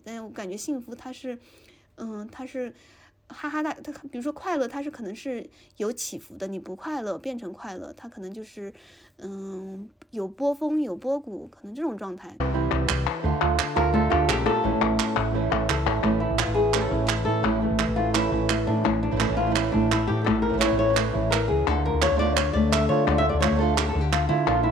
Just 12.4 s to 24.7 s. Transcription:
Already playing: C2 C3 E3 G3 C4 E4 G4 D5
12.53 C3 E3 G3 C4 E4
12.71 C2, clap
12.88 C2 G4, muted nylon-string guitar stroke, clap
13.07 clap
13.23 D2 D3 A3 D4 F4
13.41 D2 A3 D4 F4
13.58 muted nylon-string guitar stroke, clap
13.75 D2 A3 D4 F4 A#4, clap
13.93 D3 A3 D4 F4 A4
14.10 D2 A3 D4 F4 G4, clap
14.28 A#1 C#3 G4, muted nylon-string guitar stroke, clap
14.40 A#4
14.46 A#2 A3 D4 F4 A4
14.63 A1 A2 E3 A3 C#4 E4
14.81 A1 A3 C#4 E4, clap
14.98 muted nylon-string guitar stroke, clap
15.16 A1 A3 C#4 E4, clap
15.33 E3 A3 C#4 E4
15.50 A1 A3 C#4 E4, clap
15.69 C#2 A4, clap
15.86 A1 A3 C#4 E4, clap
16.03 A1 A2 E3 A3 C#4 E4
16.20 A3 C#4 E4
16.30 A1
16.38 E3 F4, muted nylon-string guitar stroke, clap
16.47 A1
16.54 A3 C#4 E4 G#4
16.73 E3 A3 C#4 E4 A4, clap
16.89 A1 E3 A3 C#4 E4
17.07 E4, muted nylon-string guitar stroke, clap
17.25 A2 A3 C#4 E4 A4
17.43 A1 A2 E3 A3 C#4 E4 G4
17.61 A3 C#4 E4
17.71 A1
17.78 E3, muted nylon-string guitar stroke, clap
17.88 A1
17.96 A3 C#4 E4 F4
18.14 E3 A3 C#4 E4, clap
18.31 A1 E3 A3 C#4 E4
18.49 A3, muted nylon-string guitar stroke, clap
18.67 A2 A3 C#4 D4 E4
18.84 A1 A2 C#4, muted nylon-string guitar stroke
19.03 D4
19.11 A1 E3 A3 C#4 E4
19.16 E3 A3 C#4 E4
19.20 E3 A3 C#4 E4, clap
19.30 A1
19.37 A3 C#4 E4 F4
19.46 E3 A3 C#4 E4
19.50 E3 A3 C#4 E4
19.55 E3 A3 C#4 E4, clap
19.72 A1 A2 A3 C#4 D4 E4
19.92 E4, muted nylon-string guitar stroke, clap
20.07 A2 G4
20.24 A1 A2 A4, muted nylon-string guitar stroke
20.42 A#4
20.49 E3 A3 C#4 E4
20.53 A1 E3 A3 C#4 E4
20.58 E3 A3 C#4 E4 C#5, clap
20.62 E3 A3 C#4 E4
20.72 A1
20.79 A3 C#4 E4 C#5
20.89 E3 A3 C#4 E4
20.93 E3 A3 C#4 E4, clap
20.98 E3 A3 C#4 E4
21.14 A1 E3 A3 C#4 E4
21.30 A#4, muted nylon-string guitar stroke, clap
21.48 C#2 G#4
21.67 D2 D3 A3 D4 F4 A4, clap
21.86 A#4
21.93 D2
22.02 A3 D4 F4 C#5, clap
22.06 D3 A3 D4 F4
22.11 D2 D3 A3 D4 F4
22.15 D3 A3 D4 F4 D5
22.20 D3 A3 D4 F4
22.36 C#5, muted nylon-string guitar stroke, clap
22.53 D2 A3 D5
22.72 E5, clap
22.89 D3 A3 D4 F4 C#5
23.07 D2 D3 A3 D4 D5
23.11 F4
23.18 E5
23.29 D5
23.34 D2
23.40 A3 D4 F4 C#5, clap
23.45 D3 A3 D4 F4
23.51 D2 D3 A3 D4 F4
23.56 D3 A3 D4 F4 A4
23.60 D3 A3 D4 F4
23.77 G4, muted nylon-string guitar stroke, clap
23.88 A4
23.95 D2 D3
24.01 G4
24.12 F4, clap
24.29 D3 A3 D4 E4 F4
24.46 A#1 A#2 D3 A#3 D4 F4
24.63 E4

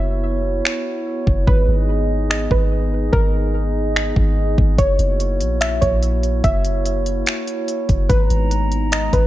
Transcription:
Already playing: F#1 B3 E4 F#4 C#5 E5
0.65 finger snap
1.27 F#1, kick
1.47 G#1 B3 D#4 G#4 B4 D#5, kick
1.68 G#1
2.30 D#5, finger snap
2.51 G#1 B4, kick
3.13 G#1 A#4, kick
3.96 finger snap
4.16 G#1, kick
4.58 G#1, kick
4.78 F#1 A#3 E4 F#4 C#5, kick, closed hi-hat
4.99 F#1, closed hi-hat
5.20 closed hi-hat
5.40 A#1, closed hi-hat
5.61 E5, finger snap, closed hi-hat
5.81 A#1 C#5, kick, closed hi-hat
6.03 closed hi-hat
6.23 closed hi-hat
6.44 F#1 E5, kick, closed hi-hat
6.65 closed hi-hat
6.86 closed hi-hat
7.06 closed hi-hat
7.26 finger snap, closed hi-hat
7.48 closed hi-hat
7.68 closed hi-hat
7.89 F#1, kick, closed hi-hat
8.09 G#1 G#3 B3 D#4 B4 A#5, kick, closed hi-hat
8.30 G#1, closed hi-hat
8.51 closed hi-hat
8.72 closed hi-hat
8.92 D#5, finger snap, closed hi-hat
9.13 G#1 B4, kick, closed hi-hat

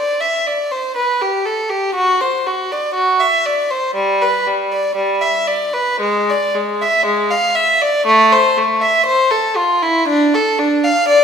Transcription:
Already playing: D5
0.20 E5
0.46 D5
0.71 C5
0.96 B4
1.21 G4
1.45 A4
1.69 G4
1.94 F#4
2.21 C5
2.46 F#4
2.71 D5
2.94 F#4
3.20 E5
3.46 D5
3.70 C5
3.95 G3
4.21 B4
4.47 G3
4.72 D5
4.95 G3
5.20 E5
5.47 D5
5.74 B4
6.00 G#3
6.29 D5
6.55 G#3
6.81 E5
7.05 G#3
7.30 F5
7.55 E5
7.81 D5
8.06 A3
8.32 C5
8.57 A3
8.81 E5
9.06 C5
9.31 A4
9.56 F4
9.82 E4
10.07 D4
10.34 A4
10.59 D4
10.84 F5
11.08 D5

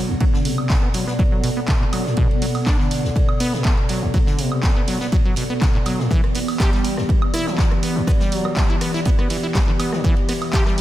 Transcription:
Already playing: B2 F#3 B3 A4 D5
0.09 B1
0.20 F#3, kick, ride
0.33 D3, snare
0.45 C3, open hi-hat, ride
0.58 high woodblock
0.70 D3, kick, snare, clap, ride
0.83 B3
0.94 F#3, open hi-hat, ride
1.07 B3, snare
1.19 F#3, kick, ride
1.32 F#3
1.43 B2, open hi-hat, ride
1.57 B3
1.68 D3, kick, snare, clap, ride
1.81 A2, clap
1.93 F#3, open hi-hat, ride, high woodblock
2.06 A2, snare
2.17 B2, kick, ride
2.31 ride
2.42 F#3, open hi-hat, ride
2.55 open hi-hat, high woodblock
2.66 D4, kick, snare, clap, ride
2.80 D3, snare
2.91 open hi-hat, ride
3.04 B1, snare
3.16 kick, ride
3.29 high woodblock
3.40 B3, open hi-hat, ride
3.53 B2, snare
3.64 kick, snare, clap, ride
3.77 ride
3.89 F#3, open hi-hat, ride
4.02 B1
4.14 F#3, kick, ride
4.26 D3, snare
4.39 C3, open hi-hat, ride
4.52 high woodblock
4.63 D3, kick, snare, clap, ride
4.76 B3
4.87 F#3, open hi-hat, ride
5.01 B3, snare
5.12 F#3, kick, ride
5.25 F#3
5.36 B2, open hi-hat, ride
5.50 B3
5.61 D3, kick, snare, clap, ride
5.75 A2, clap
5.86 F#3, open hi-hat, ride, high woodblock
5.99 A2, snare
6.11 E3 G4 D5, kick, ride
6.24 cross-stick, ride
6.34 B3, open hi-hat, ride
6.48 open hi-hat, high woodblock
6.60 G4, kick, cross-stick, snare, clap, ride
6.73 G3, snare
6.84 open hi-hat, ride
6.97 E2, cross-stick, snare
7.09 kick, ride
7.22 high woodblock
7.34 E4, cross-stick, open hi-hat, ride
7.47 E3, snare
7.58 kick, snare, clap, ride
7.71 cross-stick, ride
7.83 B3, open hi-hat, ride
7.96 E2
8.07 B3, kick, cross-stick, ride
8.20 G3, snare
8.32 F#3, open hi-hat, ride
8.45 cross-stick, high woodblock
8.57 G3, kick, snare, clap, ride
8.70 E4
8.81 B3, cross-stick, open hi-hat, ride
8.94 E4, snare
9.05 B3, kick, ride
9.19 B3, cross-stick
9.30 E3, open hi-hat, ride
9.43 E4
9.55 G3, kick, cross-stick, snare, clap, ride
9.68 D3, clap
9.80 B3, open hi-hat, ride, high woodblock
9.93 D3, cross-stick, snare
10.04 E3 E5, kick, ride
10.17 ride
10.29 B3, cross-stick, open hi-hat, ride
10.42 open hi-hat, high woodblock
10.53 G4, kick, snare, clap, ride
10.66 G3, cross-stick, snare

